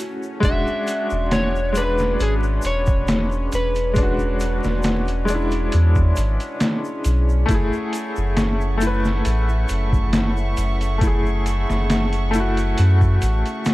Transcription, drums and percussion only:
0.23 shaker
0.43 kick, closed hi-hat, shaker
0.67 shaker
0.87 closed hi-hat, shaker
1.10 shaker
1.31 snare, closed hi-hat, shaker
1.56 shaker
1.75 closed hi-hat, shaker
1.98 snare, shaker
2.20 closed hi-hat, shaker
2.43 shaker
2.62 closed hi-hat, shaker
2.86 kick, shaker
3.08 snare, closed hi-hat, shaker
3.32 shaker
3.52 closed hi-hat, shaker
3.75 closed hi-hat, shaker
3.95 kick, closed hi-hat, shaker
4.19 shaker
4.40 closed hi-hat, shaker
4.64 snare, shaker
4.83 snare, closed hi-hat, shaker
5.08 closed hi-hat, shaker
5.28 closed hi-hat, shaker
5.51 closed hi-hat, shaker
5.72 closed hi-hat, shaker
5.95 kick, shaker
6.16 closed hi-hat, shaker
6.40 closed hi-hat, shaker
6.60 snare, closed hi-hat, shaker
6.85 shaker
7.04 closed hi-hat, shaker
7.29 shaker
7.49 kick, closed hi-hat, shaker
7.73 shaker
7.93 closed hi-hat, shaker
8.16 shaker
8.37 snare, closed hi-hat, shaker
8.61 shaker
8.81 closed hi-hat, shaker
9.05 snare, shaker
9.25 closed hi-hat, shaker
9.49 shaker
9.69 closed hi-hat, shaker
9.93 kick, shaker
10.13 snare, closed hi-hat, shaker
10.37 shaker
10.57 closed hi-hat, shaker
10.81 closed hi-hat, shaker
11.01 kick, closed hi-hat, shaker
11.26 shaker
11.46 closed hi-hat, shaker
11.70 snare, shaker
11.90 snare, closed hi-hat, shaker
12.13 closed hi-hat, shaker
12.33 closed hi-hat, shaker
12.57 closed hi-hat, shaker
12.78 closed hi-hat, shaker
13.01 kick, shaker
13.22 closed hi-hat, shaker
13.46 closed hi-hat, shaker
13.65 snare, closed hi-hat, shaker

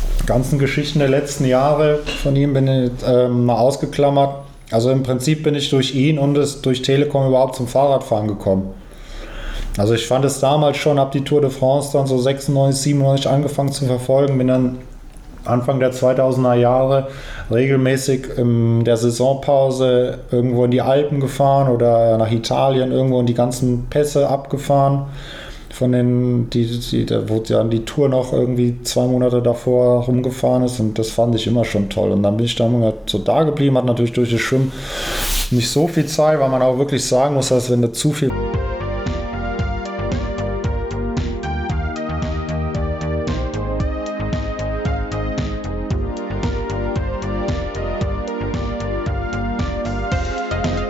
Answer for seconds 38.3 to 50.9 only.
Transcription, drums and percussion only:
38.54 kick
39.06 kick, snare
39.59 kick, closed hi-hat
39.85 closed hi-hat
40.12 kick, snare, closed hi-hat
40.38 closed hi-hat
40.64 kick, closed hi-hat
40.91 closed hi-hat
41.17 kick, snare, closed hi-hat
41.43 closed hi-hat
41.70 kick, closed hi-hat
41.96 closed hi-hat
42.22 kick, snare, closed hi-hat
42.49 closed hi-hat
42.75 kick, closed hi-hat
43.01 closed hi-hat
43.27 kick, snare, closed hi-hat
43.54 closed hi-hat
43.80 kick, closed hi-hat
44.06 closed hi-hat
44.33 kick, snare, closed hi-hat
44.59 closed hi-hat
44.85 kick, closed hi-hat
45.12 closed hi-hat
45.38 kick, snare, closed hi-hat
45.64 closed hi-hat
45.90 kick, closed hi-hat
46.17 closed hi-hat
46.43 kick, snare, closed hi-hat
46.70 closed hi-hat
46.96 kick, closed hi-hat
47.22 closed hi-hat
47.48 kick, snare, closed hi-hat
47.75 closed hi-hat
48.01 kick, closed hi-hat
48.28 closed hi-hat
48.54 kick, snare, closed hi-hat
48.80 closed hi-hat
49.06 kick, closed hi-hat
49.33 closed hi-hat
49.59 kick, snare, closed hi-hat
49.85 open hi-hat
50.12 kick, closed hi-hat, crash
50.25 closed hi-hat
50.38 closed hi-hat
50.51 closed hi-hat
50.64 snare, closed hi-hat
50.77 closed hi-hat

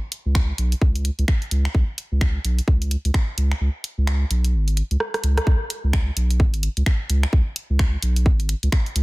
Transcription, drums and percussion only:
0.12 closed hi-hat
0.35 finger snap, kick, closed hi-hat
0.58 closed hi-hat
0.72 closed hi-hat
0.82 kick
0.95 closed hi-hat
1.05 closed hi-hat
1.19 closed hi-hat
1.28 finger snap, kick
1.42 closed hi-hat
1.51 closed hi-hat
1.65 finger snap
1.75 kick
1.98 closed hi-hat
2.21 finger snap, kick, closed hi-hat
2.45 closed hi-hat
2.59 closed hi-hat
2.68 kick
2.82 closed hi-hat
2.91 closed hi-hat
3.05 closed hi-hat
3.14 finger snap, kick
3.38 closed hi-hat
3.52 finger snap
3.84 closed hi-hat
4.07 finger snap, closed hi-hat
4.31 closed hi-hat
4.44 closed hi-hat
4.68 closed hi-hat
4.77 closed hi-hat
4.91 closed hi-hat
5.00 cross-stick
5.14 cross-stick, closed hi-hat
5.24 closed hi-hat
5.38 cross-stick, closed hi-hat
5.47 kick
5.70 closed hi-hat
5.93 finger snap, kick
6.17 closed hi-hat
6.30 closed hi-hat
6.40 kick
6.54 closed hi-hat
6.63 closed hi-hat
6.77 closed hi-hat
6.86 finger snap, kick
7.10 closed hi-hat
7.23 finger snap
7.33 kick
7.56 closed hi-hat
7.79 finger snap, kick
8.02 closed hi-hat
8.16 closed hi-hat
8.26 kick
8.40 closed hi-hat
8.49 closed hi-hat
8.63 closed hi-hat
8.72 finger snap, kick
8.86 closed hi-hat
8.96 closed hi-hat

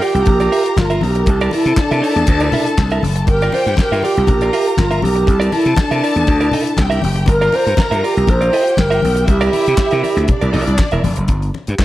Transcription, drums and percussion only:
0.02 open hi-hat
0.15 closed hi-hat
0.26 kick, closed hi-hat, muted conga, low conga
0.40 closed hi-hat
0.52 open hi-hat
0.66 closed hi-hat
0.77 kick, snare, clap, high conga
0.90 closed hi-hat
1.01 open hi-hat, high conga
1.15 closed hi-hat
1.26 kick, closed hi-hat, muted conga
1.41 closed hi-hat
1.51 open hi-hat, muted conga
1.66 closed hi-hat
1.76 kick, snare, clap, high conga
1.91 closed hi-hat
2.04 open hi-hat
2.16 closed hi-hat
2.27 kick, closed hi-hat, muted conga
2.40 closed hi-hat
2.52 open hi-hat, low conga
2.66 closed hi-hat
2.78 kick, snare, clap, high conga
2.90 closed hi-hat
3.03 open hi-hat, high conga
3.16 closed hi-hat
3.27 kick, closed hi-hat, muted conga
3.42 closed hi-hat
3.52 open hi-hat, muted conga
3.67 closed hi-hat
3.77 kick, snare, clap, high conga
3.93 closed hi-hat
4.03 open hi-hat, muted conga
4.17 closed hi-hat
4.27 kick, closed hi-hat, muted conga, low conga
4.41 closed hi-hat
4.53 open hi-hat
4.68 closed hi-hat
4.77 kick, snare, clap, high conga
4.91 closed hi-hat
5.02 open hi-hat, high conga
5.16 closed hi-hat
5.27 kick, closed hi-hat, muted conga
5.41 closed hi-hat
5.52 open hi-hat, muted conga
5.66 closed hi-hat
5.76 kick, snare, clap, high conga
5.91 closed hi-hat
6.04 open hi-hat
6.17 closed hi-hat
6.27 kick, closed hi-hat, muted conga
6.41 closed hi-hat
6.51 open hi-hat, low conga
6.67 closed hi-hat
6.77 kick, snare, clap, high conga
6.91 closed hi-hat
7.02 open hi-hat, high conga
7.15 closed hi-hat
7.26 kick, closed hi-hat, muted conga
7.41 closed hi-hat
7.52 open hi-hat, muted conga
7.67 closed hi-hat
7.77 kick, snare, clap, high conga
7.92 closed hi-hat
8.04 open hi-hat
8.17 closed hi-hat
8.27 kick, closed hi-hat, muted conga, low conga
8.41 closed hi-hat
8.53 open hi-hat
8.67 closed hi-hat
8.77 kick, snare, clap, high conga
8.92 closed hi-hat
9.02 open hi-hat, high conga
9.17 closed hi-hat
9.28 kick, closed hi-hat, muted conga
9.41 closed hi-hat
9.53 open hi-hat, muted conga
9.66 closed hi-hat
9.78 kick, snare, clap, high conga
9.91 closed hi-hat
10.04 open hi-hat, muted conga
10.17 closed hi-hat
10.28 kick, closed hi-hat, muted conga, low conga
10.41 closed hi-hat
10.53 open hi-hat, low conga
10.67 closed hi-hat
10.78 kick, snare, clap, high conga
10.91 closed hi-hat
11.04 open hi-hat, high conga
11.16 closed hi-hat
11.28 kick, closed hi-hat, muted conga
11.42 closed hi-hat
11.54 muted conga
11.67 closed hi-hat
11.79 kick, snare, clap, high conga

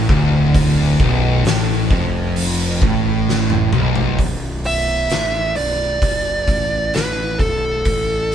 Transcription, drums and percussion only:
0.09 kick
0.55 kick, open hi-hat
1.00 kick
1.45 snare, open hi-hat
1.91 kick
2.36 open hi-hat
2.82 kick
3.29 snare
3.50 high tom
3.73 mid tom
3.96 floor tom
4.19 kick, open hi-hat
4.64 open hi-hat
5.10 snare, open hi-hat
5.56 open hi-hat
6.02 kick, open hi-hat
6.48 kick, open hi-hat
6.94 snare, open hi-hat
7.39 kick, open hi-hat
7.85 kick, open hi-hat

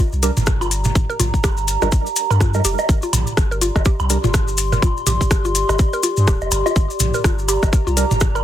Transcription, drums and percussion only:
0.13 maracas
0.23 open hi-hat, maracas
0.37 mid tom, maracas
0.47 kick, cross-stick, maracas
0.61 high woodblock, maracas
0.71 open hi-hat, maracas
0.84 mid tom, maracas
0.95 kick, maracas
1.10 maracas
1.20 mid tom, open hi-hat, maracas
1.34 kick, maracas
1.44 kick, cross-stick, high woodblock, maracas
1.57 maracas
1.68 open hi-hat, maracas
1.82 cross-stick, low woodblock, maracas
1.92 kick, maracas
2.06 maracas
2.16 open hi-hat, maracas
2.31 high woodblock, maracas
2.40 kick, cross-stick, maracas
2.54 low woodblock, maracas
2.65 open hi-hat, maracas
2.78 low woodblock, maracas
2.89 kick, maracas
3.02 maracas
3.13 mid tom, open hi-hat, high woodblock, maracas
3.27 maracas
3.37 kick, cross-stick, maracas
3.52 maracas
3.61 open hi-hat, maracas
3.76 kick, cross-stick, low woodblock, maracas
3.85 kick, maracas
4.00 high woodblock, maracas
4.10 open hi-hat, maracas
4.24 mid tom, maracas
4.34 kick, cross-stick, maracas
4.48 maracas
4.58 open hi-hat, maracas
4.72 mid tom, maracas
4.82 kick, high woodblock, maracas
4.97 maracas
5.07 mid tom, open hi-hat, maracas
5.21 kick, maracas
5.31 kick, cross-stick, maracas
5.45 maracas
5.55 open hi-hat, maracas
5.69 cross-stick, high woodblock, low woodblock, maracas
5.79 kick, maracas
5.93 maracas
6.03 open hi-hat, maracas
6.17 maracas
6.27 kick, cross-stick, maracas
6.41 low woodblock, maracas
6.51 open hi-hat, high woodblock, maracas
6.66 low woodblock, maracas
6.76 kick, maracas
6.90 maracas
7.00 mid tom, open hi-hat, maracas
7.14 maracas
7.24 kick, cross-stick, maracas
7.39 maracas
7.48 open hi-hat, high woodblock, maracas
7.63 kick, cross-stick, low woodblock, maracas
7.73 kick, maracas
7.87 maracas
7.97 open hi-hat, maracas
8.11 mid tom, maracas
8.20 kick, cross-stick, maracas
8.35 high woodblock, maracas

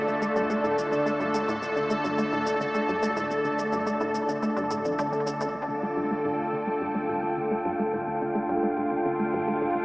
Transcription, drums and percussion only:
0.08 high conga, shaker
0.22 shaker
0.36 shaker
0.50 shaker
0.64 high conga, shaker
0.78 shaker
0.92 shaker
1.06 high conga, shaker
1.20 shaker
1.34 shaker
1.49 shaker
1.63 high conga, shaker
1.77 shaker
1.90 shaker
2.04 high conga, shaker
2.18 shaker
2.33 shaker
2.47 shaker
2.61 high conga, shaker
2.75 shaker
2.89 shaker
3.03 high conga, shaker
3.17 shaker
3.31 shaker
3.45 shaker
3.59 high conga, shaker
3.73 shaker
3.87 shaker
4.01 high conga, shaker
4.15 shaker
4.29 shaker
4.43 shaker
4.57 high conga, shaker
4.71 shaker
4.85 shaker
4.99 high conga, shaker
5.13 shaker
5.27 shaker
5.41 shaker

